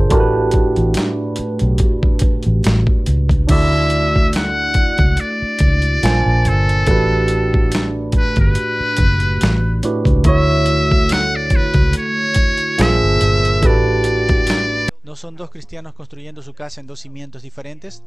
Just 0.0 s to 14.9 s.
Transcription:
Already playing: G1 A#2 A#3 D4 G#4 C5
0.09 A1 A2 A3 D4 F#4 G4, kick, closed hi-hat
0.13 A#4
0.20 B4
0.51 kick, closed hi-hat
0.76 A1, closed hi-hat
0.94 snare, closed hi-hat
1.36 muted fingered electric bass stroke, closed hi-hat
1.59 B1, closed hi-hat
1.78 kick, closed hi-hat
2.03 kick
2.19 muted fingered electric bass stroke, kick, closed hi-hat
2.43 A1, closed hi-hat
2.64 A1, snare, closed hi-hat
2.87 kick
3.06 C#2, closed hi-hat
3.29 kick, closed hi-hat
3.47 D2 A3 D4 E4 F#4, kick, closed hi-hat, crash
3.51 D5 E5
3.90 closed hi-hat
4.16 kick
4.33 F#5, snare, closed hi-hat
4.74 muted fingered electric bass stroke, kick, closed hi-hat
4.98 C#2, kick, closed hi-hat
5.17 D5, closed hi-hat
5.42 muted fingered electric bass stroke
5.59 C#2, kick, closed hi-hat
5.82 closed hi-hat
6.03 A#1 A#2 A#3 D4 C5 G#5, snare, closed hi-hat
6.26 A#1
6.45 G1 A4, closed hi-hat
6.69 closed hi-hat
6.86 A1 A2 A3 D4 F#4 G4, kick, closed hi-hat
6.91 B4
7.28 closed hi-hat
7.54 kick
7.72 snare, closed hi-hat
8.12 muted fingered electric bass stroke, kick, closed hi-hat
8.17 B4
8.36 G1, kick, closed hi-hat
8.40 B4
8.55 closed hi-hat
8.80 muted fingered electric bass stroke
8.97 F#1, kick, closed hi-hat
9.20 closed hi-hat
9.41 A1, snare, closed hi-hat
9.83 A2 A3 D4 F#4 G4 B4, closed hi-hat
10.05 C#2, kick, closed hi-hat
10.24 D2 D3 A3 E4 F#4 E5, kick, closed hi-hat
10.28 C#5
10.66 closed hi-hat
10.92 kick
11.09 F#5, snare, closed hi-hat
11.36 D5
11.50 muted fingered electric bass stroke, kick, closed hi-hat
11.55 B4
11.74 C#2, kick, closed hi-hat
11.93 closed hi-hat
11.98 C#5
12.34 kick, closed hi-hat
12.57 closed hi-hat
12.78 A#1 A#2 A#3 D4 G#4 C5 E5, snare, closed hi-hat
13.02 G1
13.21 G1, closed hi-hat
13.45 closed hi-hat
13.61 A1 A2 A3 C#4 F#4 G4, kick, closed hi-hat
13.65 B4 D5
13.69 D4
14.04 closed hi-hat
14.29 kick, closed hi-hat
14.47 snare, closed hi-hat

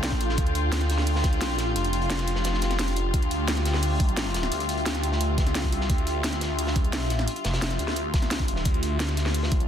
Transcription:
Already playing: D4 F4 A4 G5
0.00 C2, snare, closed hi-hat
0.12 kick, closed hi-hat
0.20 A#1, closed hi-hat
0.29 snare
0.37 D2, kick, closed hi-hat
0.47 closed hi-hat
0.55 closed hi-hat
0.72 snare, closed hi-hat
0.81 snare, closed hi-hat
0.90 snare, closed hi-hat
0.98 snare
1.07 G4, closed hi-hat, open hi-hat
1.16 snare
1.24 kick, snare, closed hi-hat
1.33 closed hi-hat
1.37 C2
1.41 snare, closed hi-hat
1.58 A#1, snare, closed hi-hat
1.76 F1, closed hi-hat
1.84 closed hi-hat
1.93 closed hi-hat
2.02 closed hi-hat
2.10 snare, closed hi-hat
2.19 snare, closed hi-hat
2.27 closed hi-hat
2.35 snare
2.44 snare, closed hi-hat
2.54 snare
2.62 snare, closed hi-hat
2.70 snare, closed hi-hat
2.79 snare, closed hi-hat
2.88 closed hi-hat
2.96 closed hi-hat
3.14 D2 E5, kick, closed hi-hat
3.22 closed hi-hat
3.31 closed hi-hat
3.48 snare, closed hi-hat
3.57 snare, closed hi-hat
3.66 snare, closed hi-hat
3.73 snare
3.83 closed hi-hat, open hi-hat
4.00 kick, closed hi-hat
4.09 closed hi-hat
4.17 snare, closed hi-hat
4.34 snare, closed hi-hat
4.43 snare
4.52 D2, closed hi-hat
4.60 closed hi-hat
4.69 closed hi-hat
4.77 closed hi-hat
4.86 snare, closed hi-hat
4.95 snare, closed hi-hat
5.03 closed hi-hat
5.12 snare
5.21 closed hi-hat
5.38 kick, snare, closed hi-hat
5.47 C#2, snare, closed hi-hat
5.55 snare, closed hi-hat
5.64 kick, closed hi-hat
5.72 C2, closed hi-hat
5.81 snare
5.90 D2, kick, closed hi-hat
5.98 closed hi-hat
6.07 closed hi-hat
6.24 snare, closed hi-hat
6.33 snare, closed hi-hat
6.41 snare, closed hi-hat
6.58 closed hi-hat, open hi-hat
6.67 snare
6.76 kick, closed hi-hat
6.84 closed hi-hat
6.89 C2
6.93 snare, closed hi-hat
7.09 A#1, snare, closed hi-hat
7.19 snare
7.28 closed hi-hat
7.36 closed hi-hat
7.44 F1, snare, closed hi-hat
7.54 snare, closed hi-hat
7.62 snare, closed hi-hat
7.71 snare, closed hi-hat
7.79 D2, closed hi-hat
7.88 snare
7.96 closed hi-hat
8.14 kick, snare, closed hi-hat
8.22 snare, closed hi-hat
8.31 snare, closed hi-hat
8.39 kick, closed hi-hat
8.48 closed hi-hat
8.56 snare
8.65 D2 D5, kick, closed hi-hat
8.74 closed hi-hat
8.83 closed hi-hat
9.00 snare, closed hi-hat
9.09 snare, closed hi-hat
9.17 snare, closed hi-hat
9.26 snare
9.34 closed hi-hat, open hi-hat
9.43 snare
9.52 kick, closed hi-hat
9.60 closed hi-hat
9.64 C2

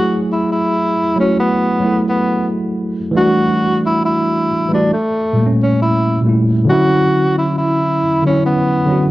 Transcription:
Already playing: F#3 A3 E4 F#4 G#4
0.32 E4
0.52 E4
1.16 F#3 A3 C#4
1.21 E4 F#4
1.40 B3
1.80 F#3 A3
1.85 E4 A4
2.09 B3
3.11 E3 G3 A3
3.17 D4 F#4
3.86 E4
4.05 E4
4.68 E3 G3 A3
4.74 D4 F#4
4.93 A3
5.33 A#2 G3
5.38 A3 A#3
5.46 C#4
5.62 C#4
5.82 E4
6.22 A#2 G3
6.26 A3 E4
6.65 D3 F#3
6.69 C#4 E4 F#4
7.38 E4
7.58 E4
8.22 D3 F#3 C#4
8.27 C#4 E4
8.46 B3
8.85 D3 F#3
8.90 C#4 F#4

